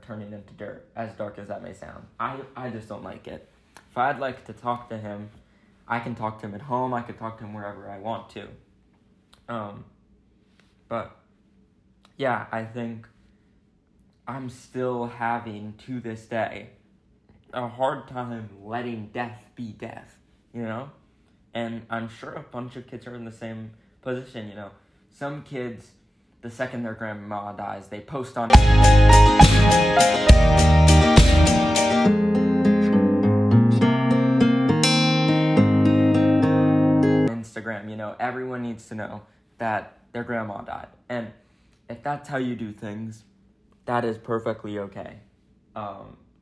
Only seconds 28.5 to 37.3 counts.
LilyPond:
<<
  \new Staff \with { instrumentName = "Upright piano" } { \time 6/8 \key f \dorian \tempo 4. = 68 aes''4 bes''8 aes''4 f''8 | ees''2 r4 | r2. | r2. |
r2. | }
  \new Staff \with { instrumentName = "Twelve-string acoustic guitar" } { \time 6/8 \key f \dorian <aes, ees aes c' ees' aes'>8 <aes c' ees' aes'>8 <aes c' ees' aes'>16 <aes c' ees' aes'>16 <aes, ees aes c' ees' aes'>8 <aes c' ees' aes'>8 <aes c' ees' aes'>16 <aes c' ees' aes'>16 | <ees g bes ees' g'>8 <g bes ees' g'>8 <g bes ees' g'>16 <bes ees' g'>16 <ees g bes ees' g'>8 <g bes ees' g'>8 <g bes ees' g'>16 <bes ees' g'>16 | r2. | r2. |
r2. | }
  \new Staff \with { instrumentName = "Steel-string acoustic guitar" } { \time 6/8 \key f \dorian << { r2. | r2. | aes8 c'8 aes2 | bes8 c'8 bes8 bes16 c'8. ees'8 |
c'8 ees'8 c'8 ees'4 aes'8 | } \\ { r2. | r2. | f,4. g,8 aes,8 bes,8 | c4. ees4. |
aes,4. ees4. | } >> }
  \new Staff \with { instrumentName = "Upright bass" } { \clef bass \time 6/8 \key f \dorian aes,,4. aes,,8 r4 | ees,4. ees,8 r4 | r2. | r2. |
r2. | }
  \new DrumStaff \with { instrumentName = "Drums" } \drummode { \time 6/8 <hh bd>8 hh8 hh8 <hh sn>8 hh8 hh8 | <hh bd>8 hh8 hh8 <hh bd sn>8 hh8 hh8 | r4. r4. | r4. r4. |
r4. r4. | }
>>